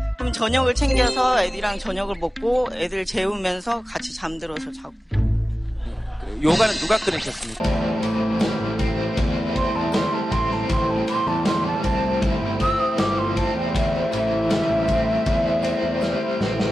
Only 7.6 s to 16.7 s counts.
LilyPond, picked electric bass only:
\new Staff \with { instrumentName = "Picked electric bass" } { \clef bass \time 4/4 \key a \minor \tempo 4 = 79 e,8 a,,8. a,,8. e,8. e,8 r16 a,,8 | a,,8 r16 e,8. c,8. g,,8 r16 g,,8. e,16~ | e,8 a,,8. a,,8. e,8. e,8 r16 a,,8 | }